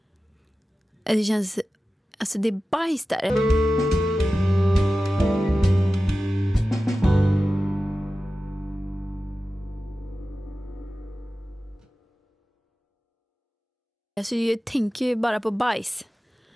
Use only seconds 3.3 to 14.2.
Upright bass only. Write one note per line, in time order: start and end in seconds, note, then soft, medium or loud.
3.30 3.48 C#2 medium
3.49 3.89 D2 medium
3.92 4.32 E2 medium
4.33 4.74 F#2 medium
4.75 5.17 G2 medium
5.18 5.61 D2 medium
5.62 6.06 F#2 medium
6.07 6.53 G2 medium
6.54 7.01 A2 medium
7.04 11.72 G1 medium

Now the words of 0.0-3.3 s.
Det känns... Alltså det är bajs där.